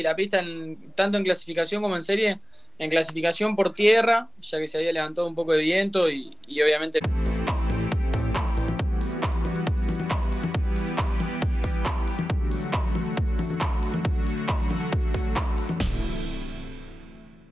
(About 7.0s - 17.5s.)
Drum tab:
CC |----------------|----------------|----------------|----------------|
HH |x-oxxxoxxxoxx-ox|x-oxxxoxxxoxx-ox|x-oxxxoxxxoxx-ox|x-oxxxoxxxoxx-ox|
CP |----x-------x---|----x-------x---|----x-------x---|----x-------x---|
SD |----------------|----------------|----------------|----------------|
CG |------o--------o|------o---oo---o|------o--------o|------o---oo---o|
BD |o---o---o-o-o---|o---o---o---o---|o---o---o-o-o---|o---o---o---o---|

CC |----------------|x---------------|
HH |xxoxxxoxxxoxxxox|----------------|
CP |----x-------x---|----------------|
SD |----------------|o---------------|
CG |------o--------o|----------------|
BD |o---o---o-o-o---|o---------------|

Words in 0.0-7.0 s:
La pista, tanto en clasificación como en serie, en clasificación por tierra, ya que se había levantado un poco de viento y, obviamente